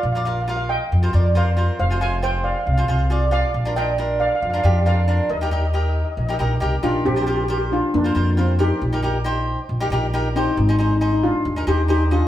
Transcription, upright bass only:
\new Staff \with { instrumentName = "Upright bass" } { \clef bass \time 4/4 \key bes \mixolydian \tempo 4 = 137 bes,,2 f,8 f,4. | f,,2 c,8 c,4. | bes,,2 f,8 f,4. | ees,2 bes,,8 bes,,8 c,8 bes,,8 |
bes,,2 f,8 f,4. | bes,,2 bes,,8 bes,,4. | aes,,2 ees,8 ees,4. | }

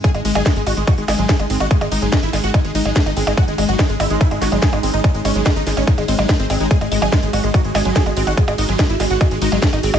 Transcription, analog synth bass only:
\new Staff \with { instrumentName = "Analog synth bass" } { \clef bass \time 4/4 \tempo 4 = 144 r16 gis,,16 gis,,16 gis,,16 r16 gis,,16 gis,,16 gis,,16 r16 gis,,16 gis,,16 gis,,16 r16 gis,,16 gis,,16 gis,,16 | r16 gis,,16 gis,,16 gis,,16 r16 gis,,16 gis,,16 gis,,16 r16 gis,,16 gis,,16 gis,,16 r16 gis,,16 gis,,16 gis,,16 | r16 gis,,16 gis,,16 gis,,16 r16 gis,,16 gis,,16 gis,,16 r16 gis,,16 gis,,16 gis,,16 r16 gis,,16 gis,,16 gis,,16 | r16 gis,,16 gis,,16 gis,,16 r16 gis,,16 gis,,16 gis,,16 r16 gis,,16 gis,,16 gis,,16 r16 gis,,16 gis,,16 gis,,16 |
r16 gis,,16 gis,,16 gis,,16 r16 gis,,16 gis,,16 gis,,16 r16 gis,,16 gis,,16 gis,,16 r16 gis,,16 gis,,16 gis,,16 | r16 gis,,16 gis,,16 gis,,16 r16 gis,,16 gis,,16 gis,,16 r16 gis,,16 gis,,16 gis,,16 r16 gis,,16 gis,,16 gis,,16 | }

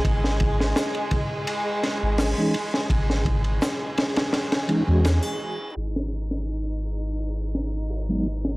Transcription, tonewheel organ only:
\new Staff \with { instrumentName = "Tonewheel organ" } { \time 4/4 \key cis \dorian \tempo 4 = 84 r2. r16 <e gis cis' dis'>16 r8 | r2 r8 <e gis cis' dis'>16 <e gis cis' fis'>16 r4 | r2. r16 <fis gis b dis'>16 r8 | }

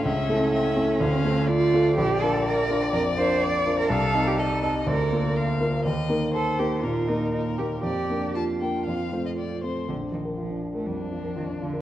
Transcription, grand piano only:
\new Staff \with { instrumentName = "Grand piano" } { \time 4/4 \key d \minor \tempo 4 = 123 cis,8 <a e' a'>4 <a e' a'>8 d,8 <a f' a'>4 <a f' a'>8 | \key bes \major bes,,8 <d' f' bes'>4 <d' f' bes'>8 f,8 <d' f' bes'>4 <d' f' bes'>8 | c,8 <c' ees' ees''>4 <c' ees' ees''>8 d,8 <bes f' bes'>4 <bes f' bes'>8 | ees,8 <bes ees' bes'>4 <bes ees' bes'>8 bes,8 <bes ees' bes'>4 <bes ees' bes'>8 |
f,8 <bes d' bes'>4 <bes d' bes'>8 f,8 <a c' c''>4 <a c' c''>8 | bes,,16 d'16 f16 bes'16 f'16 d'16 f'16 bes'16 f,16 d'16 f16 bes'16 f'16 d'16 f'16 bes'16 | }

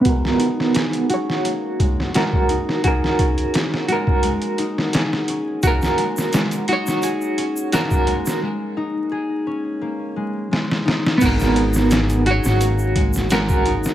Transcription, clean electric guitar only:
\new Staff \with { instrumentName = "Clean electric guitar" } { \time 4/4 \key gis \minor \tempo 4 = 86 <b fis' ais'>4. <fis' cis''>4. <fis' ais'>4 | <fis' ais'>4. <fis' ais'>2~ <fis' ais'>8 | <fis' ais'>4. <fis' cis''>4. <fis' ais'>4 | r1 |
<b fis' ais'>4. <fis' cis''>4. <fis' ais'>4 | }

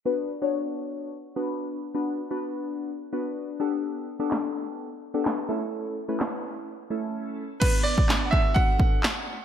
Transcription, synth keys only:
\new Staff \with { instrumentName = "Synth keys" } { \time 4/4 \key b \minor \tempo 4 = 127 <b d' fis' b'>8 r16 <b d' fis' cis''>4. r8 <b d' fis' b'>4 r16 | <b d' fis' b'>8 r16 <b d' fis' b'>4~ <b d' fis' b'>16 r8 <b d' fis' b'>4 <b d' g' a'>8~ | <b d' g' a'>8 r16 <b d' g' a'>4. r8 <b d' g' a'>8. <a cis' e' a'>8~ | <a cis' e' a'>8 r16 <a cis' e' b'>4~ <a cis' e' b'>16 r8 <a cis' e' a'>4 r8 |
<b d' fis' b'>8. r16 <b d' fis' b'>16 r16 <b d' fis' a'>4. r4 | }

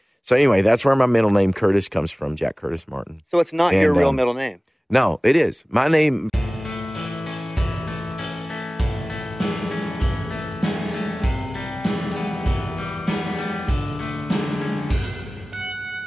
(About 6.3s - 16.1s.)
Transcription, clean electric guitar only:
\new Staff \with { instrumentName = "Clean electric guitar" } { \clef bass \time 4/4 \key a \major \tempo 4 = 98 a,8 a8 e8 cis'8 e8 a8 cis'8 a8 | a,8 a8 e8 cis'8 e8 a8 cis'8 a8 | c8 g8 e8 b8 e8 g8 b8 g8 | d8 a8 d8 cis'8 r2 | }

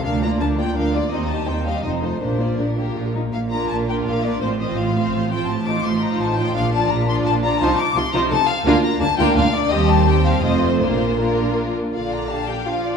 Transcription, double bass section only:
\new Staff \with { instrumentName = "Double bass section" } { \clef bass \time 3/4 \key bes \major \tempo 4 = 168 d,4 d,4 d,4 | ees,4 ees,4 f,,4 | bes,,4 bes,,4 bes,,4 | bes,,4 bes,,4 bes,,4 |
a,,4 a,,4 a,,4 | a,,4 a,,4 a,,4 | bes,,4 bes,,4 bes,,4 | c,8 r8 c,8 c,8 c,8 r8 |
d,8 r8 d,8 d,8 d,8 r8 | ees,2 f,,4 | bes,,2~ bes,,8 r8 | bes,,2. | }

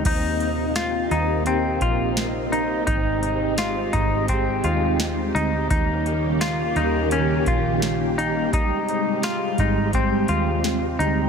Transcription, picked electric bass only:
\new Staff \with { instrumentName = "Picked electric bass" } { \clef bass \time 4/4 \key ees \major \tempo 4 = 85 ees,4. ees,4 bes,,4. | aes,,4. aes,,4 ees,4 d,8 | ees,4. ees,4 bes,,4. | aes,,4. aes,,4 ees,4 d,8 | }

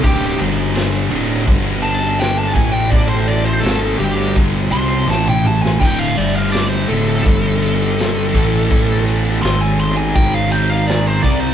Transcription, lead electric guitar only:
\new Staff \with { instrumentName = "Lead electric guitar" } { \time 4/4 \key g \dorian \tempo 4 = 83 g'8 r2 a''8 g''16 a''16 gis''16 g''16 | d''16 c''16 d''16 c''16 a'8 g'8 r8 c'''8 a''16 g''16 a''16 gis''16 | g''16 f''16 d''16 f''16 d''16 c''16 a'2~ a'8~ | a'8 r8 c'''16 gis''16 c'''16 gis''16 g''16 f''16 g''16 f''16 d''16 c''16 d''16 c''16 | }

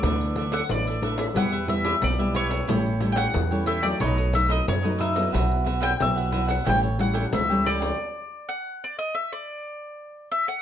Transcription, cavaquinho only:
\new Staff \with { instrumentName = "Cavaquinho" } { \time 4/4 \key a \mixolydian \tempo 4 = 90 <d' a' d'' e''>8 <d' a' d'' e''>16 <d' a' d'' e''>16 r16 <a' d'' e''>16 <d' a' d'' e''>16 <a' d'' e''>16 <e' g' b' e''>16 <g' b' e''>8 <e' g' b' e''>16 r16 <g' b' e''>16 <e' g' b' e''>16 <g' b' e''>16 | <e' a' cis'' g''>8 <e' a' cis'' g''>16 <e' a' cis'' g''>16 r16 <a' cis'' g''>16 <e' a' cis'' g''>16 <a' cis'' g''>16 <dis' a' b' dis''>16 <a' b' dis''>8 <dis' a' b' dis''>16 r16 <a' b' dis''>16 <dis' a' b' dis''>16 <a' b' dis''>16 | <fis' b' e'' fis''>8 <fis' b' e'' fis''>16 <fis' b' e'' fis''>16 r16 <b' e'' fis''>16 <fis' b' e'' fis''>16 <b' e'' fis''>16 <e' a' cis'' g''>16 <a' cis'' g''>8 <e' a' cis'' g''>16 r16 <a' cis'' g''>16 <e' a' cis'' g''>16 <a' cis'' g''>16 | r1 | }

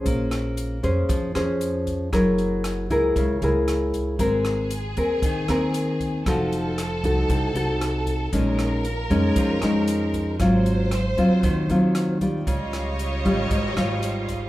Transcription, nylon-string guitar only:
\new Staff \with { instrumentName = "Nylon-string guitar" } { \time 4/4 \key bes \dorian \tempo 4 = 116 << { <des' aes' c''>4. <des' aes' c''>4 <des' aes' c''>4. | <fes' aes' bes'>4. <fes' aes' bes'>4 <fes' aes' bes'>4. | <c' bes'>4 r8 <c' bes'>4 <c' bes'>4. | <ees' ges' a'>4 r8 <ees' ges' a'>4 <ees' ges' a'>4. |
<aes des' ees'>4 r8 <aes des' ees'>4 <aes des' ees'>4. | <ges c' f'>4 r8 <ges c' f'>4 <ges c' f'>4 <g f'>8~ | <g f'>4. <g f'>4 <g f'>4. | } \\ { bes2 f2 | ges2 des2 | aes2 ees2 | f2 c2 |
bes,2 f2 | aes,2 ees2 | des2 aes,2 | } >> }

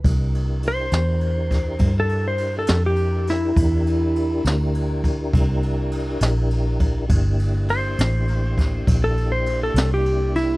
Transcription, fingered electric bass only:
\new Staff \with { instrumentName = "Fingered electric bass" } { \clef bass \time 12/8 \key c \mixolydian \tempo 4. = 68 c,4. e,4. g,4. f,4. | e,4. d,4. c,4. bes,,4. | g,,4. a,,4. bes,,4. c,4. | }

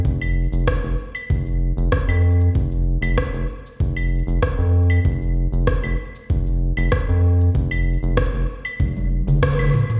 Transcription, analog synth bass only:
\new Staff \with { instrumentName = "Analog synth bass" } { \clef bass \time 4/4 \key c \dorian \tempo 4 = 96 f,,8. f,,8 f,,16 r8 f,,8. f,,16 r16 f,8. | f,,8. f,,8 f,,16 r8 f,,8. f,,16 r16 f,8. | f,,8. f,,8 f,,16 r8 f,,8. f,,16 r16 f,8. | f,,8. f,,8 f,,16 r8 f,,8. f,,16 r16 f,,16 r8 | }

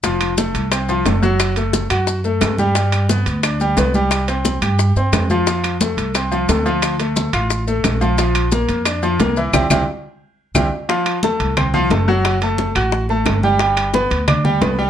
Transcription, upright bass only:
\new Staff \with { instrumentName = "Upright bass" } { \clef bass \time 4/4 \key f \major \tempo 4 = 177 f,,4. c,4. ges,,4~ | ges,,4. ges,4. g,4~ | g,4. d,4. c,4~ | c,4. g,4 r8 f,4~ |
f,4. c,4. d,4~ | d,4. a,,4. bes,,4~ | bes,,4. f,4. c,4 | c,8 c,8 r2 c,8 r8 |
r4. c,4. ges,,4~ | ges,,4. a,,4. g,,4~ | g,,4. d,4. c,4 | }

